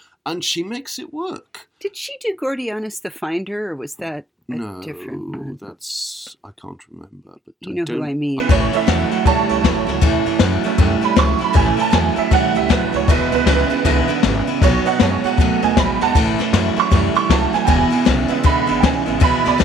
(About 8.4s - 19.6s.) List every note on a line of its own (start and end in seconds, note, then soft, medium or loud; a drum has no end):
8.40 8.50 G#3 soft
8.40 8.50 B4 loud
8.48 8.67 A1 medium
8.48 8.71 A2 medium
8.48 8.73 A2 loud
8.48 8.71 E3 medium
8.48 8.74 E3 medium
8.48 8.74 A3 medium
8.48 8.74 C#4 loud
8.48 8.72 E4 loud
8.48 8.74 C#5 loud
8.48 kick loud
8.48 ride medium
8.72 8.85 A2 medium
8.72 8.86 E3 medium
8.72 9.24 A3 medium
8.72 8.86 A3 medium
8.72 9.24 C#4 medium
8.72 8.88 E4 medium
8.72 9.24 E4 medium
8.72 muted upright bass stroke medium
8.72 ride medium
8.76 8.89 E5 loud
8.87 9.06 E2 medium
8.87 9.09 A2 medium
8.87 9.11 E3 medium
8.87 9.09 F#3 loud
8.87 9.12 A3 medium
8.87 9.11 C#4 medium
8.87 9.10 E4 medium
8.87 9.25 F#5 medium
8.87 snare loud
8.87 ride medium
9.11 9.23 A2 medium
9.11 9.24 F#3 medium
9.11 9.26 A3 soft
9.11 9.26 C#4 medium
9.11 9.26 E4 medium
9.11 muted upright bass stroke medium
9.11 ride medium
9.24 9.44 E2 medium
9.24 9.47 A2 medium
9.24 9.50 A2 medium
9.24 9.50 E3 medium
9.24 9.47 G3 medium
9.24 9.50 A3 loud
9.24 9.50 C#4 medium
9.24 9.48 E4 medium
9.24 10.37 C#5 loud
9.24 10.38 A5 loud
9.24 kick loud
9.24 ride medium
9.49 9.61 C#2 medium
9.49 9.62 A2 medium
9.49 9.63 G3 medium
9.49 9.63 A3 medium
9.49 9.64 A3 soft
9.49 9.63 C#4 soft
9.49 9.65 C#4 medium
9.49 9.64 E4 medium
9.49 9.63 E4 medium
9.49 ride medium
9.64 9.82 F#1 medium
9.64 9.86 A2 medium
9.64 9.88 E3 medium
9.64 9.86 F#3 medium
9.64 9.88 A3 medium
9.64 9.87 C#4 medium
9.64 9.85 E4 medium
9.64 kick medium
9.64 snare loud
9.64 ride medium
9.87 9.99 C#2 loud
9.87 10.00 A2 medium
9.87 10.01 F#3 medium
9.87 10.01 A3 medium
9.87 10.01 C#4 medium
9.87 10.02 E4 medium
9.87 snare soft
9.87 ride medium
10.01 10.20 E2 loud
10.01 10.23 A2 medium
10.01 10.26 A2 loud
10.01 10.24 E3 loud
10.01 10.26 E3 loud
10.01 10.26 A3 loud
10.01 10.26 C#4 medium
10.01 10.24 E4 loud
10.01 kick loud
10.01 ride medium
10.26 10.37 F#2 loud
10.26 10.39 A2 medium
10.26 10.40 E3 medium
10.26 10.39 A3 medium
10.26 10.40 C#4 medium
10.26 10.41 E4 medium
10.26 ride medium
10.39 10.58 F#2 medium
10.39 10.62 A2 medium
10.39 10.64 E3 medium
10.39 10.63 F#3 loud
10.39 10.65 A3 medium
10.39 10.63 C#4 medium
10.39 10.62 E4 medium
10.39 snare loud
10.39 ride medium
10.63 10.78 A2 medium
10.63 10.78 F#3 medium
10.63 11.53 A3 medium
10.63 10.77 A3 medium
10.63 10.78 C#4 medium
10.63 11.53 C#4 medium
10.63 10.79 E4 medium
10.63 11.55 E4 medium
10.63 muted upright bass stroke medium
10.63 ride medium
10.78 10.97 F#2 medium
10.78 11.02 A2 loud
10.78 11.00 A2 medium
10.78 11.03 E3 loud
10.78 11.01 G3 medium
10.78 11.03 A3 loud
10.78 11.02 C#4 loud
10.78 11.00 E4 medium
10.78 kick loud
10.78 ride medium
11.01 11.16 A2 medium
11.01 11.16 G3 medium
11.01 11.15 A3 soft
11.01 11.16 C#4 medium
11.01 11.17 E4 medium
11.01 11.18 B5 loud
11.01 muted upright bass stroke medium
11.01 ride medium
11.16 11.35 C#2 medium
11.16 11.39 A2 medium
11.16 11.40 E3 medium
11.16 11.39 F#3 loud
11.16 11.40 A3 medium
11.16 11.39 C#4 medium
11.16 11.37 E4 medium
11.16 11.41 C#6 medium
11.16 kick medium
11.16 snare loud
11.16 ride medium
11.39 11.54 A2 medium
11.39 11.54 F#3 medium
11.39 11.53 A3 soft
11.39 11.53 C#4 soft
11.39 11.54 E4 medium
11.39 muted upright bass stroke medium
11.39 ride medium
11.44 11.57 B5 medium
11.53 11.73 A1 loud
11.53 11.78 A2 medium
11.53 11.77 A2 medium
11.53 11.79 E3 medium
11.53 11.77 E3 medium
11.53 11.77 A3 medium
11.53 11.83 A3 medium
11.53 11.77 C#4 loud
11.53 11.83 C#4 medium
11.53 11.76 E4 loud
11.53 11.84 E4 medium
11.53 11.79 G#5 loud
11.53 kick loud
11.53 ride medium
11.77 11.92 A2 medium
11.77 11.92 E3 medium
11.77 11.90 A3 soft
11.77 11.91 C#4 medium
11.77 11.91 E4 medium
11.77 muted upright bass stroke medium
11.77 ride medium
11.81 11.94 A5 medium
11.90 12.11 E2 medium
11.90 12.15 A2 medium
11.90 12.16 E3 medium
11.90 12.15 F#3 loud
11.90 12.17 A3 medium
11.90 12.16 C#4 medium
11.90 12.15 E4 medium
11.90 snare loud
11.90 ride medium
11.95 12.17 G#5 loud
12.16 12.30 A2 medium
12.16 12.30 F#3 medium
12.16 12.30 A3 soft
12.16 12.31 C#4 medium
12.16 12.31 E4 medium
12.16 12.32 E5 medium
12.16 muted upright bass stroke medium
12.16 ride medium
12.31 12.50 E2 medium
12.31 12.56 A2 medium
12.31 12.53 A2 medium
12.31 12.56 E3 medium
12.31 12.54 G3 medium
12.31 12.56 A3 medium
12.31 12.55 C#4 medium
12.31 12.54 E4 medium
12.31 12.56 F#5 loud
12.31 kick loud
12.31 snare soft
12.31 ride medium
12.55 12.66 C#2 loud
12.55 12.68 A2 medium
12.55 12.69 G3 medium
12.55 12.69 A3 soft
12.55 12.69 C#4 soft
12.55 12.70 E4 medium
12.55 12.70 E5 medium
12.55 ride medium
12.69 12.88 F#1 medium
12.69 12.91 A2 medium
12.69 12.94 E3 medium
12.69 12.92 F#3 loud
12.69 12.93 A3 medium
12.69 12.93 C#4 medium
12.69 12.92 E4 medium
12.69 12.94 B4 medium
12.69 kick medium
12.69 snare loud
12.69 ride medium
12.93 13.05 C#2 loud
12.93 13.07 A2 medium
12.93 13.07 F#3 medium
12.93 13.09 A3 soft
12.93 13.09 C#4 medium
12.93 13.08 E4 medium
12.93 13.09 C#5 loud
12.93 ride medium
13.08 13.26 E1 loud
13.08 13.33 E2 medium
13.08 13.30 E2 medium
13.08 13.30 B2 medium
13.08 13.33 B2 loud
13.08 13.33 E3 medium
13.08 13.84 G#3 medium
13.08 13.32 G#3 loud
13.08 13.84 B3 medium
13.08 13.31 B3 loud
13.08 13.84 E4 medium
13.08 13.31 E4 loud
13.08 13.33 B4 loud
13.08 kick loud
13.08 ride medium
13.32 13.43 C#2 medium
13.32 13.45 E2 medium
13.32 13.45 B2 medium
13.32 13.46 E3 soft
13.32 13.46 G#3 medium
13.32 13.47 B3 medium
13.32 13.47 E4 medium
13.32 14.45 B4 loud
13.32 snare soft
13.32 ride medium
13.46 13.65 C#2 medium
13.46 13.68 E2 loud
13.46 13.68 C#3 loud
13.46 13.71 E3 medium
13.46 13.70 G#3 medium
13.46 13.70 B3 medium
13.46 13.69 E4 medium
13.46 snare loud
13.46 ride medium
13.70 13.83 E2 medium
13.70 13.84 C#3 medium
13.70 13.84 E3 soft
13.70 13.85 G#3 soft
13.70 13.85 B3 medium
13.70 13.85 E4 medium
13.70 muted upright bass stroke medium
13.70 ride medium
13.84 14.03 C#2 medium
13.84 14.06 E2 medium
13.84 14.09 E2 medium
13.84 14.09 B2 medium
13.84 14.07 D3 loud
13.84 14.09 E3 medium
13.84 14.07 G#3 medium
13.84 14.09 G#3 loud
13.84 14.07 B3 medium
13.84 14.08 B3 medium
13.84 14.07 E4 medium
13.84 14.07 E4 loud
13.84 kick loud
13.84 snare soft
13.84 ride medium
14.08 14.22 E2 medium
14.08 14.22 D3 medium
14.08 14.22 E3 soft
14.08 14.23 G#3 medium
14.08 14.24 B3 medium
14.08 14.23 E4 medium
14.08 muted upright bass stroke medium
14.08 ride medium
14.23 14.42 G#1 medium
14.23 14.45 E2 medium
14.23 14.45 C#3 loud
14.23 14.47 E3 medium
14.23 14.47 G#3 medium
14.23 14.47 B3 medium
14.23 14.46 E4 medium
14.23 snare loud
14.23 ride medium
14.47 14.61 E2 medium
14.47 14.61 C#3 medium
14.47 14.63 E3 medium
14.47 14.62 G#3 soft
14.47 14.62 B3 medium
14.47 14.62 E4 medium
14.47 muted upright bass stroke medium
14.47 ride medium
14.61 14.80 B1 loud
14.61 14.83 B2 medium
14.61 14.86 B2 medium
14.61 14.83 F#3 medium
14.61 14.86 F#3 medium
14.61 14.86 B3 medium
14.61 14.86 D#4 loud
14.61 14.86 F#4 loud
14.61 14.86 C#5 loud
14.61 kick loud
14.61 ride medium
14.84 14.99 B2 medium
14.84 15.08 F#3 medium
14.84 14.99 F#3 medium
14.84 15.08 B3 medium
14.84 15.09 D#4 medium
14.84 15.01 D#4 medium
14.84 15.01 F#4 medium
14.84 15.00 F#5 loud
14.84 muted upright bass stroke medium
14.84 ride medium
14.89 15.01 B3 medium
15.00 15.18 F#2 medium
15.00 15.22 B2 medium
15.00 15.25 F#3 medium
15.00 15.22 G#3 loud
15.00 15.25 B3 medium
15.00 15.25 D#4 medium
15.00 15.25 F#4 medium
15.00 15.24 C#5 loud
15.00 snare loud
15.00 ride medium
15.24 15.37 B2 medium
15.24 15.37 G#3 medium
15.24 15.40 D#4 medium
15.24 15.39 F#4 medium
15.24 15.62 F#5 medium
15.24 muted upright bass stroke medium
15.24 ride medium
15.28 15.40 B3 soft
15.37 15.56 F#2 medium
15.37 15.60 B2 medium
15.37 15.63 B2 medium
15.37 15.63 F#3 medium
15.37 15.61 A3 loud
15.37 15.64 B3 medium
15.37 kick loud
15.37 ride medium
15.41 15.63 D#4 medium
15.41 15.61 F#4 medium
15.62 15.73 D#2 medium
15.62 15.75 B2 medium
15.62 15.75 F#3 medium
15.62 15.76 A3 medium
15.62 15.75 B3 soft
15.62 15.78 B3 medium
15.62 15.76 D#4 medium
15.62 15.78 D#4 medium
15.62 15.77 F#4 medium
15.62 15.77 G#5 loud
15.62 ride medium
15.76 15.95 A1 medium
15.76 15.99 B2 medium
15.76 16.01 F#3 medium
15.76 15.99 G#3 loud
15.76 16.02 B3 medium
15.76 16.01 D#4 medium
15.76 16.00 F#4 medium
15.76 16.01 B5 medium
15.76 kick medium
15.76 snare loud
15.76 ride medium
16.00 16.12 D#2 medium
16.00 16.14 B2 medium
16.00 16.14 G#3 medium
16.00 16.16 B3 soft
16.00 16.16 D#4 medium
16.00 16.15 F#4 medium
16.00 16.15 F#5 loud
16.00 16.16 A5 loud
16.00 snare soft
16.00 ride medium
16.15 16.33 A1 loud
16.15 16.39 A2 medium
16.15 16.37 A2 medium
16.15 16.37 E3 loud
16.15 16.40 E3 medium
16.15 16.40 A3 medium
16.15 16.39 C#4 medium
16.15 16.38 E4 loud
16.15 kick loud
16.15 ride medium
16.39 16.50 F#2 medium
16.39 16.52 A2 medium
16.39 16.52 E3 medium
16.39 16.53 A3 medium
16.39 16.54 C#4 medium
16.39 16.53 E4 medium
16.39 snare soft
16.39 ride medium
16.53 16.71 F#2 medium
16.53 16.75 A2 medium
16.53 16.77 E3 medium
16.53 16.75 F#3 loud
16.53 16.78 A3 medium
16.53 16.76 C#4 medium
16.53 16.75 E4 medium
16.53 snare loud
16.53 ride medium
16.76 16.90 A2 medium
16.76 16.90 F#3 medium
16.76 17.64 A3 medium
16.76 16.91 A3 medium
16.76 17.64 C#4 medium
16.76 16.91 C#4 medium
16.76 16.91 E4 medium
16.76 17.65 E4 medium
16.76 16.92 C#6 loud
16.76 muted upright bass stroke medium
16.76 ride medium
16.91 17.10 F#2 medium
16.91 17.12 A2 medium
16.91 17.15 A2 medium
16.91 17.15 E3 medium
16.91 17.13 G3 medium
16.91 17.15 A3 medium
16.91 17.16 C#4 loud
16.91 17.14 E4 loud
16.91 kick loud
16.91 snare soft
16.91 ride medium
17.14 17.28 A2 medium
17.14 17.28 G3 medium
17.14 17.30 A3 medium
17.14 17.31 C#4 soft
17.14 17.30 E4 medium
17.14 17.30 C#6 medium
17.14 muted upright bass stroke medium
17.14 ride medium
17.29 17.48 C#2 medium
17.29 17.51 A2 medium
17.29 17.54 E3 medium
17.29 17.51 F#3 loud
17.29 17.54 A3 medium
17.29 17.53 C#4 medium
17.29 17.52 E4 medium
17.29 17.54 A5 medium
17.29 kick medium
17.29 snare loud
17.29 ride medium
17.53 17.66 A2 medium
17.53 17.67 F#3 medium
17.53 17.67 A3 soft
17.53 17.68 C#4 medium
17.53 17.67 E4 soft
17.53 17.68 G#5 loud
17.53 muted upright bass stroke medium
17.53 snare soft
17.53 ride medium
17.65 17.86 E1 loud
17.65 17.91 E2 loud
17.65 17.89 E2 medium
17.65 17.92 B2 loud
17.65 17.89 B2 medium
17.65 17.91 E3 loud
17.65 17.91 G#3 loud
17.65 17.90 B3 loud
17.65 17.89 E4 loud
17.65 17.68 G5 medium
17.65 kick loud
17.65 ride medium
17.70 18.06 G#5 loud
17.90 18.05 E2 medium
17.90 18.05 B2 medium
17.90 18.04 E3 soft
17.90 18.04 G#3 medium
17.90 18.05 B3 medium
17.90 18.06 E4 medium
17.90 muted upright bass stroke medium
17.90 ride medium
18.05 18.25 B1 medium
18.05 18.28 E2 medium
18.05 18.28 C#3 loud
18.05 18.29 E3 medium
18.05 18.29 G#3 medium
18.05 18.28 B3 medium
18.05 18.27 E4 medium
18.05 snare loud
18.05 ride medium
18.28 18.43 E2 medium
18.28 18.43 C#3 medium
18.28 18.43 E3 medium
18.28 19.06 G#3 medium
18.28 18.43 G#3 medium
18.28 19.06 B3 soft
18.28 18.44 B3 medium
18.28 18.44 E4 medium
18.28 19.07 E4 medium
18.28 muted upright bass stroke medium
18.28 ride medium
18.43 18.63 B1 medium
18.43 18.68 E2 medium
18.43 18.66 E2 medium
18.43 18.68 B2 medium
18.43 18.66 D3 medium
18.43 18.68 E3 medium
18.43 18.67 G#3 medium
18.43 18.66 B3 medium
18.43 18.66 E4 medium
18.43 18.82 B5 loud
18.43 kick loud
18.43 ride medium
18.67 18.79 G#1 medium
18.67 18.81 E2 medium
18.67 18.81 D3 medium
18.67 18.81 E3 soft
18.67 18.82 G#3 medium
18.67 18.82 B3 medium
18.67 18.82 E4 medium
18.67 ride medium
18.80 19.01 C#2 medium
18.80 19.04 E2 medium
18.80 19.04 C#3 loud
18.80 19.06 E3 medium
18.80 19.06 G#3 medium
18.80 19.05 B3 medium
18.80 19.04 E4 medium
18.80 18.83 G5 medium
18.80 kick medium
18.80 snare loud
18.80 ride medium
18.85 19.21 G#5 medium
19.06 19.18 G#1 loud
19.06 19.20 E2 medium
19.06 19.20 C#3 medium
19.06 19.20 E3 soft
19.06 19.20 G#3 soft
19.06 19.20 B3 medium
19.06 19.20 B3 soft
19.06 19.20 E4 soft
19.06 19.21 E4 medium
19.06 ride medium
19.20 19.39 B1 loud
19.20 19.44 E2 medium
19.20 19.42 E2 medium
19.20 19.45 B2 medium
19.20 19.43 B2 loud
19.20 19.45 E3 medium
19.20 19.45 G#3 loud
19.20 19.65 G#3 medium
19.20 19.44 B3 medium
19.20 19.65 B3 medium
19.20 19.43 E4 loud
19.20 19.65 E4 medium
19.20 19.45 B5 loud
19.20 kick loud
19.20 ride medium
19.44 19.56 C#2 loud
19.44 19.58 E2 medium
19.44 19.58 B2 medium
19.44 19.57 E3 soft
19.44 19.58 G#3 medium
19.44 19.58 B3 medium
19.44 19.59 E4 medium
19.44 19.65 D5 medium
19.44 19.65 B5 loud
19.44 snare soft
19.44 ride medium
19.58 19.65 C#2 medium
19.58 19.65 E2 medium
19.58 19.65 C#3 loud
19.58 19.65 E3 medium
19.58 19.65 G#3 medium
19.58 19.65 B3 medium
19.58 19.65 E4 medium
19.58 snare loud
19.58 ride medium